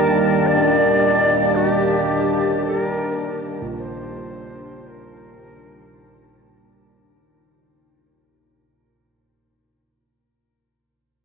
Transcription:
Already playing: D#2 D#3 G3 D4 G4 A#4 A5
0.47 D5
0.57 A#3
1.55 F#4
1.70 G4
2.66 A4
2.82 A#4
3.62 A#2
3.77 C5
4.89 A#4

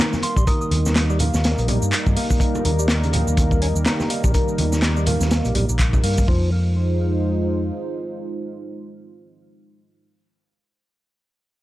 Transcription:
Already playing: G3 A#3 D#4 A#4
0.00 D#3, snare
0.13 snare, high conga, shaker
0.23 A#3 C6, closed hi-hat, open hi-hat
0.36 A#1 G3 C6, kick, shaker
0.47 D#3 D#6, kick, closed hi-hat, muted conga, shaker
0.61 D#6, shaker
0.71 D#2, closed hi-hat, open hi-hat, high conga
0.86 snare, muted conga, shaker
0.96 snare, clap, closed hi-hat, shaker
1.10 G3, shaker
1.19 A#3, closed hi-hat, open hi-hat, low conga
1.34 D#2, snare, muted conga, high conga, shaker
1.44 snare, closed hi-hat, shaker
1.58 A#1, closed hi-hat, shaker
1.68 G3, closed hi-hat, open hi-hat, muted conga, low conga
1.82 G2, shaker
1.93 clap, closed hi-hat, shaker
2.06 G2, kick, high conga, shaker
2.17 A#3, open hi-hat, muted conga
2.31 kick, shaker
2.40 kick, closed hi-hat, shaker
2.55 muted conga, shaker
2.65 D#2 D#3, closed hi-hat, open hi-hat, high conga
2.79 G3, shaker
2.88 snare, clap, closed hi-hat, shaker
3.03 C#3, closed hi-hat, muted conga, shaker
3.13 A#3, closed hi-hat, open hi-hat, low conga
3.27 D#2, high conga, shaker
3.37 kick, closed hi-hat, muted conga, shaker
3.51 kick, shaker
3.62 C#4, closed hi-hat, open hi-hat
3.76 D#2, shaker
3.86 D#3, snare, clap, closed hi-hat, muted conga, shaker
4.00 snare, high conga, shaker
4.10 A#3, closed hi-hat, open hi-hat
4.24 A#1 G3, kick, muted conga, shaker
4.34 D#3, kick, closed hi-hat, shaker
4.48 shaker
4.58 D#2, closed hi-hat, open hi-hat, high conga
4.72 snare, muted conga, shaker
4.82 snare, clap, closed hi-hat, shaker
4.96 G3, shaker
5.06 A#3, closed hi-hat, open hi-hat, muted conga, low conga
5.21 D#2, snare, high conga, shaker
5.31 snare, closed hi-hat, shaker
5.45 A#1, closed hi-hat, shaker
5.55 A#1 G3, closed hi-hat, open hi-hat, muted conga, low conga
5.69 A#1, shaker
5.79 kick, clap, closed hi-hat, shaker
5.93 kick, muted conga, high conga, shaker
6.04 G2 A#3, open hi-hat
6.18 kick, shaker
6.28 F2 F3 G#3 D#4 F4 C5, kick

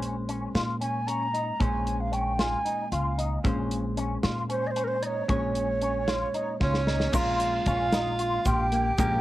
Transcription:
Already playing: A#1 A#2 G#3 C#4 C5
0.02 closed hi-hat
0.29 C#4, closed hi-hat
0.55 A#2 F4, snare, closed hi-hat
0.81 C#4 G#5, closed hi-hat
1.07 C#4 A#5, closed hi-hat
1.34 D#4, closed hi-hat
1.60 A#1 A#2 G#3 C#4 C5 G#5, kick, closed hi-hat
1.87 closed hi-hat
2.00 F5
2.12 C#4 G5, closed hi-hat
2.39 F4 G#5, snare, closed hi-hat
2.65 D#4, closed hi-hat
2.92 C#2 F4 F5, closed hi-hat
3.18 D#4, closed hi-hat
3.44 A#1 A#2 G#3 C#4 C5, kick, closed hi-hat
3.71 closed hi-hat
3.97 C#4, closed hi-hat
4.23 A#2 F4, snare, closed hi-hat
4.49 C#4 C5, closed hi-hat
4.67 C5 D#5
4.76 C#4, closed hi-hat
4.84 A#4 C5
5.02 D#4 C#5 D#5, closed hi-hat
5.28 A#1 A#2 G#3 C#4 C#5, kick, closed hi-hat
5.55 closed hi-hat
5.82 C#4, closed hi-hat
6.08 F4, snare, closed hi-hat
6.34 D#4, closed hi-hat
6.60 C#2 C#4 F4 C#5, kick, snare
6.74 snare
6.87 D#4, snare
7.00 snare
7.12 A#1 A#2 G#3 C#4 F4 A#4 F5, kick, crash, shaker
7.40 closed hi-hat
7.66 A#1 C#4 F4 F5, kick, closed hi-hat, shaker
7.92 D#4, snare, closed hi-hat, shaker
8.19 F4, closed hi-hat
8.45 A#1 F4 G4 G5, kick, closed hi-hat, shaker
8.72 A#3, closed hi-hat
8.98 A#1 A#2 G#3 A#3 C#4 G4 A#4 G5, kick, closed hi-hat, shaker

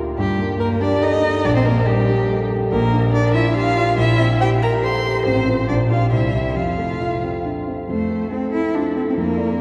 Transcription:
Already playing: D2 A#3 F4 G4 A#4
0.16 G2 G3 G4
0.39 A#3
0.59 A#3 A#4
0.81 D4 G4 D5
1.02 D#4 A4 D#5
1.45 A#1 D4 D5
1.56 C4 C5
1.66 A#3 D4 A#4
1.86 G3 G4 A#4
2.08 G4
2.30 A4
2.51 G4
2.71 A#1 A#3 A#4
2.93 D4
3.13 D4 A#4 D5
3.34 E4 F4 E5
3.56 F4 G4 F5
3.76 F4
3.97 A#1 E4 E5
4.19 C4
4.40 G4 C5 G5
4.62 G4 A#4 A#5
4.83 A4 C5 C6
5.05 G4
5.26 A1 C4 C5
5.47 F4 C5
5.68 A#1 D4 D5
5.89 F4 G4 F5
6.12 C2 E4 E5
6.34 C4 G4
6.56 F2 F4 F5
6.78 A3
7.01 F4
7.23 C4
7.45 D4
7.67 C4
7.89 F2 A3 C5
8.11 A4
8.31 C4 A4
8.53 E4 A4
8.74 D4 F4
8.96 C4 A4
9.10 C4
9.17 F2 A#3 A#4
9.38 D5

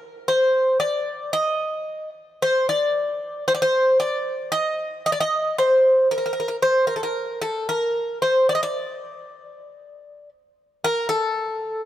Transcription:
0.28 C5
0.80 D5
1.33 D#5
2.42 C5
2.69 D5
3.48 C5
3.55 D5
3.62 C5
4.00 D5
4.52 D#5
5.06 D#5
5.12 D5
5.20 D#5
5.58 C5
6.11 A#4
6.18 A#4
6.26 A#4
6.33 A#4
6.40 A#4
6.48 A#4
6.62 C5
6.87 A#4
6.96 A4
7.03 A#4
7.42 A4
7.69 A#4
8.22 C5
8.49 D5
8.55 D#5
8.63 D5
10.84 A#4
11.09 A4

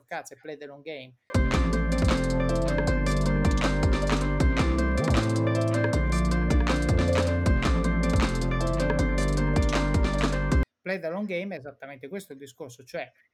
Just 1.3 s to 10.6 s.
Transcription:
Already playing: D5
1.34 F1 C3 F3 C4 A4 C5, kick, closed hi-hat
1.53 A1 F3 D5, kick, snare, clap, closed hi-hat
1.73 A3 C5, closed hi-hat
1.92 C4 D5, closed hi-hat
1.98 F1, kick, closed hi-hat
2.04 closed hi-hat
2.10 C3 C5, snare, clap, closed hi-hat
2.17 closed hi-hat
2.24 closed hi-hat
2.30 F3, closed hi-hat
2.40 D5
2.49 C5 E5, closed hi-hat
2.55 G1, closed hi-hat
2.62 closed hi-hat
2.68 C4 C5 D5, closed hi-hat
2.78 cross-stick
2.87 G1 D3 G3 D4 A#4 C5, closed hi-hat
3.06 G3 D5, closed hi-hat, open hi-hat
3.11 closed hi-hat
3.17 closed hi-hat
3.21 closed hi-hat
3.25 A#3 C5, closed hi-hat
3.45 G1 D4 D5, kick, closed hi-hat
3.51 closed hi-hat
3.57 closed hi-hat
3.63 D3 C5, snare, clap, closed hi-hat
3.83 G1 G3, kick, closed hi-hat
3.93 D5, snare
4.02 D5, closed hi-hat
4.07 closed hi-hat
4.11 cross-stick, snare, clap, closed hi-hat
4.17 closed hi-hat
4.21 D4 C5, closed hi-hat
4.40 A1 C3 A3 E4 C5, kick, closed hi-hat
4.58 C2 E3 D5, kick, snare, clap, closed hi-hat
4.78 A3 C5, closed hi-hat
4.97 E3 C4 D5, closed hi-hat
5.04 A2, kick, closed hi-hat
5.10 closed hi-hat
5.16 C3 C5, snare, clap, closed hi-hat
5.23 closed hi-hat
5.29 closed hi-hat
5.36 E3, closed hi-hat
5.47 D5
5.55 C5 E5, closed hi-hat
5.61 closed hi-hat
5.68 closed hi-hat
5.74 C4 C5 D5, closed hi-hat
5.84 cross-stick
5.93 A#1 D3 A#3 F4 C5 D5, closed hi-hat
6.12 F3 D5, closed hi-hat, open hi-hat
6.19 closed hi-hat
6.25 closed hi-hat
6.31 A#3 C5, closed hi-hat
6.50 A#1 D4 D5, kick, closed hi-hat
6.60 cross-stick
6.69 D3 C5, snare, clap, closed hi-hat
6.76 closed hi-hat
6.82 closed hi-hat
6.89 F2 F3, kick, closed hi-hat
6.98 D5, snare
7.08 C5 D5, closed hi-hat
7.13 closed hi-hat
7.17 cross-stick, snare, clap, closed hi-hat
7.22 closed hi-hat
7.27 D4 C5 D5, closed hi-hat
7.46 F1 C3 F3 C4 A4 C5, kick, closed hi-hat
7.64 A1 F3 D5, kick, snare, clap, closed hi-hat
7.84 A3 C5, closed hi-hat
8.03 C4 D5, closed hi-hat
8.10 F1, kick, closed hi-hat
8.16 closed hi-hat
8.22 C3 C5, snare, clap, closed hi-hat
8.29 closed hi-hat
8.35 closed hi-hat
8.41 F3, closed hi-hat
8.51 D5
8.60 C5 E5, closed hi-hat
8.67 G1, closed hi-hat
8.73 closed hi-hat
8.79 C4 C5 D5, closed hi-hat
8.90 cross-stick
8.99 G1 D3 G3 D4 A#4 C5, closed hi-hat
9.18 G3 D5, closed hi-hat, open hi-hat
9.23 closed hi-hat
9.28 closed hi-hat
9.33 closed hi-hat
9.37 A#3 C5, closed hi-hat
9.56 G1 D4 D5, kick, closed hi-hat
9.62 closed hi-hat
9.69 closed hi-hat
9.74 D3 C5, snare, clap, closed hi-hat
9.94 G1 G3, kick, closed hi-hat
10.04 D5, snare
10.13 D5, closed hi-hat
10.18 closed hi-hat
10.23 cross-stick, snare, clap, closed hi-hat
10.28 closed hi-hat
10.32 D4 C5, closed hi-hat
10.52 A1 C3 A3 E4 C5, kick, closed hi-hat

